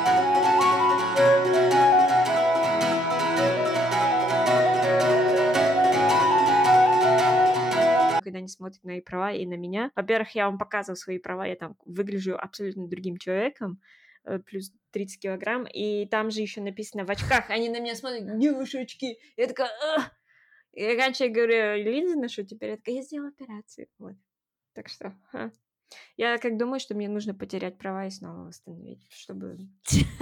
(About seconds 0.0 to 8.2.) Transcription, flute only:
0.04 F#5
0.25 G#5
0.42 A5
0.59 C#6
0.80 B5
1.16 C#5
1.53 E5
1.71 G#5
1.92 F#5
2.10 F#5
2.28 E5
3.38 C#5
3.57 D#5
3.74 E5
3.91 G#5
4.12 F#5
4.29 E5
4.46 D#5
4.66 F#5
4.83 C#5
5.01 D#5
5.16 E5
5.21 D#5
5.33 C#5
5.39 D#5
5.56 E5
5.76 F#5
5.94 G#5
6.11 B5
6.32 A5
6.49 G#5
6.67 F#5
6.86 A5
7.04 E5
7.21 F#5
7.76 E5
7.96 F#5
8.13 G#5

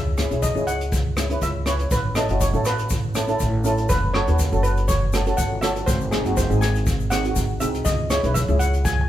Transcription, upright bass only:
Already playing: C#2
0.31 B1
0.55 C#2
1.42 C#2
1.91 A1
2.29 F#1
2.53 A1
3.40 A1
3.90 F#1
4.27 D#2
4.52 F#1
5.38 G1
5.88 G#1
6.25 F#1
6.50 G#1
7.36 G#1
7.61 C2
7.86 C#2
8.24 B1
8.48 C#2

